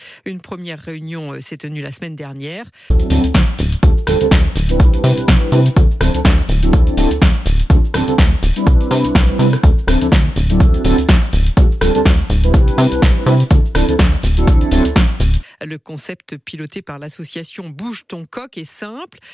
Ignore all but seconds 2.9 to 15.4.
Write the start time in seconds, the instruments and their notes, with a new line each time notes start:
Already playing: analog synth bass D2, analog polysynth F#3 C4 D4 E4 A4
3.00 closed hi-hat, cabasa
3.10 analog synth bass D1, analog polysynth F#3 C4 D4 E4 A4, open hi-hat, cabasa
3.24 analog synth bass D2, closed hi-hat, cabasa
3.34 analog synth bass D2, kick, snare, closed hi-hat, cabasa
3.49 cabasa
3.59 analog synth bass D1, open hi-hat, cabasa
3.72 closed hi-hat, cabasa
3.83 analog synth bass D2, analog polysynth G3 C4 D4 F4 A4, kick, closed hi-hat, cabasa
3.97 cabasa
4.07 analog synth bass D1, analog polysynth G3 C4 D4 F4 A4, cross-stick, open hi-hat, cabasa
4.21 analog synth bass D2, analog polysynth G3 C4 D4 F4 A4, closed hi-hat, cabasa
4.31 analog synth bass D2, kick, snare, closed hi-hat, cabasa
4.46 cabasa
4.56 analog synth bass D1, open hi-hat, cabasa
4.69 analog polysynth G3 C4 D4 E4 B4, closed hi-hat, cabasa
4.80 analog synth bass C2, kick, closed hi-hat, cabasa
4.94 closed hi-hat, cabasa
5.04 analog synth bass C3, open hi-hat, cabasa
5.18 analog synth bass C2, closed hi-hat, cabasa
5.28 analog synth bass C2, kick, snare, closed hi-hat, cabasa
5.43 cabasa
5.52 analog synth bass C3, analog polysynth G3 C4 D4 E4 B4, open hi-hat, cabasa
5.66 closed hi-hat, cabasa
5.76 analog synth bass D2, analog polysynth F3 C4 D4 E4 A4, kick, closed hi-hat, cabasa
5.91 cabasa
6.01 analog synth bass D1, analog polysynth F3 C4 D4 E4 A4, cross-stick, open hi-hat, cabasa
6.14 analog synth bass D2, analog polysynth F3 C4 D4 E4 A4, closed hi-hat, cabasa
6.25 analog synth bass D2, kick, snare, closed hi-hat, cabasa
6.39 cabasa
6.49 analog synth bass D1, open hi-hat, cabasa
6.62 analog polysynth F#3 C4 D4 E4 A4, closed hi-hat, cabasa
6.73 analog synth bass D2, kick, closed hi-hat, cabasa
6.87 closed hi-hat, cabasa
6.97 analog synth bass D1, analog polysynth F#3 C4 D4 E4 A4, open hi-hat, cabasa
7.11 analog synth bass D2, closed hi-hat, cabasa
7.22 analog synth bass D2, kick, snare, closed hi-hat, cabasa
7.36 cabasa
7.46 analog synth bass D1, open hi-hat, cabasa
7.60 closed hi-hat, cabasa
7.70 analog synth bass D2, analog polysynth G3 C4 D4 F4 A4, kick, closed hi-hat, cabasa
7.85 cabasa
7.94 analog synth bass D1, analog polysynth G3 C4 D4 F4 A4, cross-stick, open hi-hat, cabasa
8.07 analog synth bass D2, analog polysynth G3 C4 D4 F4 A4, closed hi-hat, cabasa
8.18 analog synth bass D2, kick, snare, closed hi-hat, cabasa
8.33 cabasa
8.43 analog synth bass D1, open hi-hat, cabasa
8.55 analog polysynth G3 C4 D4 E4 B4, closed hi-hat, cabasa
8.67 analog synth bass C2, kick, closed hi-hat, cabasa
8.81 closed hi-hat, cabasa
8.91 analog synth bass C3, open hi-hat, cabasa
9.05 analog synth bass C2, closed hi-hat, cabasa
9.15 analog synth bass C2, kick, snare, closed hi-hat, cabasa
9.30 cabasa
9.39 analog synth bass C3, analog polysynth G3 C4 D4 E4 B4, open hi-hat, cabasa
9.53 cross-stick, closed hi-hat, cabasa
9.63 analog synth bass D2, analog polysynth F3 C4 D4 E4 A4, kick, closed hi-hat, cabasa
9.78 cabasa
9.87 analog synth bass D1, analog polysynth F3 C4 D4 E4 A4, cross-stick, open hi-hat, cabasa
10.01 analog synth bass D2, analog polysynth F3 C4 D4 E4 A4, closed hi-hat, cabasa
10.12 analog synth bass D2, kick, snare, closed hi-hat, cabasa
10.27 cabasa
10.36 analog synth bass D1, open hi-hat, cabasa
10.49 analog polysynth F#3 C4 D4 E4 A4, closed hi-hat, cabasa
10.60 analog synth bass D2, kick, closed hi-hat, cabasa
10.74 closed hi-hat, cabasa
10.84 analog synth bass D1, analog polysynth F#3 C4 D4 E4 A4, open hi-hat, cabasa
10.98 analog synth bass D2, closed hi-hat, cabasa
11.09 analog synth bass D2, kick, snare, closed hi-hat, cabasa
11.23 cabasa
11.33 analog synth bass D1, open hi-hat, cabasa
11.46 closed hi-hat, cabasa
11.57 analog synth bass D2, analog polysynth G3 C4 D4 F4 A4, kick, closed hi-hat, cabasa
11.72 cabasa
11.81 analog synth bass D1, analog polysynth G3 C4 D4 F4 A4, cross-stick, open hi-hat, cabasa
11.95 analog synth bass D2, analog polysynth G3 C4 D4 F4 A4, closed hi-hat, cabasa
12.05 analog synth bass D2, kick, snare, closed hi-hat, cabasa
12.20 cabasa
12.30 analog synth bass D1, open hi-hat, cabasa
12.43 analog polysynth G3 C4 D4 E4 B4, closed hi-hat, cabasa
12.54 analog synth bass C2, kick, closed hi-hat, cabasa
12.68 closed hi-hat, cabasa
12.78 analog synth bass C3, open hi-hat, cabasa
12.92 analog synth bass C2, closed hi-hat, cabasa
13.02 analog synth bass C2, kick, snare, closed hi-hat, cabasa
13.17 cabasa
13.26 analog synth bass C3, analog polysynth G3 C4 D4 E4 B4, open hi-hat, cabasa
13.40 closed hi-hat, cabasa
13.50 analog synth bass D2, analog polysynth F3 C4 D4 E4 A4, kick, closed hi-hat, cabasa
13.65 cabasa
13.74 analog synth bass D1, analog polysynth F3 C4 D4 E4 A4, cross-stick, open hi-hat, cabasa
13.88 analog synth bass D2, analog polysynth F3 C4 D4 E4 A4, closed hi-hat, cabasa
13.99 analog synth bass D2, kick, snare, closed hi-hat, cabasa
14.13 cabasa
14.23 analog synth bass D1, open hi-hat, cabasa
14.37 analog polysynth F#3 C4 D4 E4 A4, closed hi-hat, cabasa
14.47 analog synth bass D2, kick, closed hi-hat, cabasa
14.61 closed hi-hat, cabasa
14.71 analog synth bass D1, analog polysynth F#3 C4 D4 E4 A4, open hi-hat, cabasa
14.85 analog synth bass D2, closed hi-hat, cabasa
14.96 analog synth bass D2, kick, snare, closed hi-hat, cabasa
15.10 cabasa
15.20 analog synth bass D1, open hi-hat, cabasa
15.34 closed hi-hat, cabasa